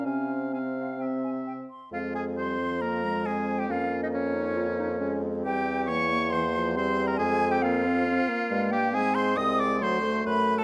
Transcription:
X:1
M:4/4
L:1/16
Q:1/4=136
K:Fm
V:1 name="Flute"
a4 a2 f2 g2 a2 g2 c'2 | f2 a2 c'4 b4 a3 g | f3 e d8- d2 z2 | g4 d'4 c'4 c'3 b |
a3 g f8- f2 g2 | [K:Ablyd] a2 c'2 e'2 d'2 c'4 =b3 =a |]
V:2 name="Oboe"
f4 f4 =e6 z2 | F2 A2 c4 B4 A3 G | F3 E D8- D2 z2 | G4 d4 c4 c3 B |
A3 G F8- F2 G2 | [K:Ablyd] A2 c2 e2 d2 c4 =B3 =A |]
V:3 name="Clarinet"
D4 C8- C2 z2 | C8 B,2 A,6 | D4 D2 E2 F2 E2 D2 C2- | C4 B,2 B,6 C4 |
C8- C2 z2 A,2 B,2 | [K:Ablyd] C4 C4 =A,8 |]
V:4 name="French horn" clef=bass
C4 C4 C6 z2 | A,4 G,2 F,6 C4 | B,12 A,4 | G,4 =E,4 E,2 F,2 G,4 |
A,4 B,2 C2 C2 B,4 z2 | [K:Ablyd] A,4 A,4 ^F,2 =A,2 A,4 |]
V:5 name="Bassoon" clef=bass
C,12- C,2 z2 | F,,16 | F,,16 | =E,,16 |
F,,8- F,,2 z2 G,,4 | [K:Ablyd] A,,4 C,,4 D,,4 ^F,,4 |]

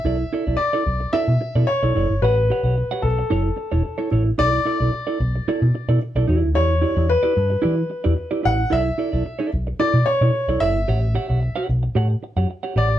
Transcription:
X:1
M:4/4
L:1/16
Q:1/4=111
K:Bm
V:1 name="Grand piano"
e4 d4 e4 c4 | B6 A8 z2 | d12 z4 | c4 B8- B2 f2 |
e6 z2 d2 c4 e2- | e6 z8 d2 |]
V:2 name="Clean electric guitar"
[EAd] z [EAd] [EAd] z [EAd] z2 [EAd] z2 [EAd] z [EAd] [EAd] z | [Gcf] z [Gcf] [Gcf] z [Gcf] z2 [EAc] z2 [EAc] z [EAc] [EAc] z | [EAd] z [EAd] [EAd] z [EAd] z2 [EAd] z2 [EAd] z [EAd] [EGd] z | [EGd] z [EGd] [EGd] z [EGd] z2 [EGd] z2 [EGd] z [EGd] [EGd] z |
[EAd] z [EAd] [EAd] z [EAd] z2 [EAd] z2 [EAd] z [EAd] [EAd] z | [Gcf] z [Gcf] [Gcf] z [Gcf] z2 [Gcf] z2 [Gcf] z [Gcf] [Gcf] z |]
V:3 name="Picked electric bass" clef=bass
B,,,2 z B,,, z2 B,,,2 z B,, z B,, z B,,, F,,, G,,, | A,,,3 B,,,2 z B,,,2 F,,,2 z E,,, z2 A,,,2 | B,,,2 z B,,, z2 B,,,2 z B,, z B,, z B,,, E,, D,, | E,,3 E,,2 z G,,2 E,2 z E,, z2 A,,,2 |
B,,,2 z B,,, z2 B,,,2 z B,, z B,, z B,,, F,,, G,,, | A,,,3 B,,,2 z B,,,2 A,,2 z F,, z2 A,,,2 |]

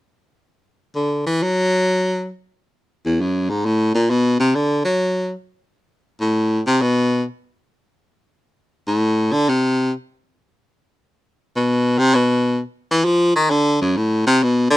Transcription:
X:1
M:3/4
L:1/16
Q:"Swing" 1/4=134
K:Dmix
V:1 name="Baritone saxophone" clef=bass
z8 D,2 E,2 | F,8 z4 | z2 E,,2 F,,2 ^G,,2 A,,2 _B,,2 | B,,2 C,2 D,2 F,4- F, z |
z6 A,,4 C,2 | B,,4 z8 | z6 A,,4 D,2 | C,4 z8 |
z6 B,,4 C,2 | B,,4 z2 E,2 =F,2 _E,2 | D,2 F,,2 A,,2 C,2 B,,2 D,2 |]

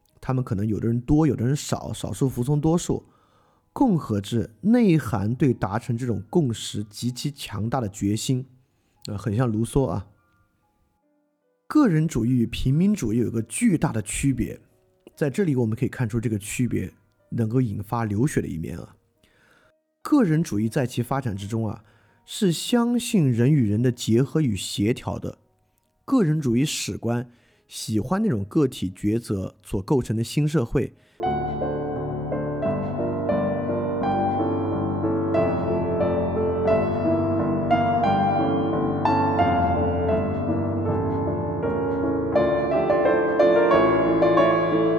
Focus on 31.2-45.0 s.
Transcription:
X:1
M:2/4
L:1/16
Q:1/4=88
K:Dm
V:1 name="Grand piano"
^f8 | e4 d4 | g8 | e4 d4 |
e6 f2 | g6 a2 | f4 e4 | A4 [^CB]4 |
[Fd]2 [Ge] [Fd] [Ec]2 [Fd] [DB] | [E^c]3 [Fd] [Ec]4 |]
V:2 name="Grand piano" clef=bass
[D,,,D,,]2 [A,Dc]2 [D,,,D,,]2 [A,Dc]2 | [G,,,G,,]2 [F,DB]2 [G,,,G,,]2 [F,DB]2 | [G,,,G,,]2 [E,^CA]2 [G,,,G,,]2 [E,CA]2 | [F,,,F,,]2 [F,A,A]2 [F,,,F,,]2 [F,A,A]2 |
[G,,,G,,]2 [E,B,E]2 [G,,,G,,]2 [E,B,E]2 | [G,,,G,,]2 [E,A,^C]2 [G,,,G,,]2 [E,A,C]2 | [F,,,F,,]2 [D,A,D]2 [G,,,G,,]2 [E,B,D]2 | [A,,,,A,,,]2 [F,A,D]2 [A,,,,A,,,]2 [E,A,^C]2 |
D,,2 [F,A,D]2 [F,A,D]2 [F,A,D]2 | A,,,2 [E,A,E]2 [E,A,]2 [E,A,E]2 |]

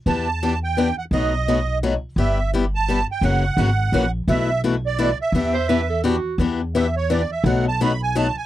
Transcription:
X:1
M:3/4
L:1/16
Q:"Swing" 1/4=170
K:Em
V:1 name="Accordion"
a6 g4 f2 | ^d8 z4 | e4 z2 a4 g2 | f8- f2 z2 |
e4 z2 d4 e2- | e8 z4 | z4 e2 ^c2 d2 e2 | f2 a2 b2 ^g2 a2 g2 |]
V:2 name="Clarinet"
z12 | z12 | z12 | z12 |
z12 | z2 c2 B2 A2 F4 | z12 | z12 |]
V:3 name="Steel-string acoustic guitar"
[E,B,DG]2 z2 [E,B,DG] z3 [E,B,DG] z3 | [B,,F,A,^DF]2 z2 [B,,F,A,DF] z3 [B,,F,A,DF] z3 | [G,B,EG]2 z2 [G,B,EG] z3 [G,B,EG] z3 | [^C,E,^A,^CF]2 z2 [C,E,A,CF] z3 [C,E,A,CF] z3 |
[B,,E,A,EF]2 z2 [B,,E,A,EF] z3 [B,,E,A,EF] z3 | [E,B,DG]2 z2 [E,B,DG] z3 [E,B,DG] z3 | [E,B,DG]2 z2 [E,B,DG] z3 [E,B,DG] z3 | [B,,F,A,^DF]2 z2 [B,,F,A,DF] z3 [B,,F,A,DF] z3 |]
V:4 name="Upright bass" clef=bass
E,,12 | B,,,12 | G,,,12 | F,,,4 ^G,,,4 ^A,,,4 |
B,,,12 | E,,12 | E,,12 | B,,,12 |]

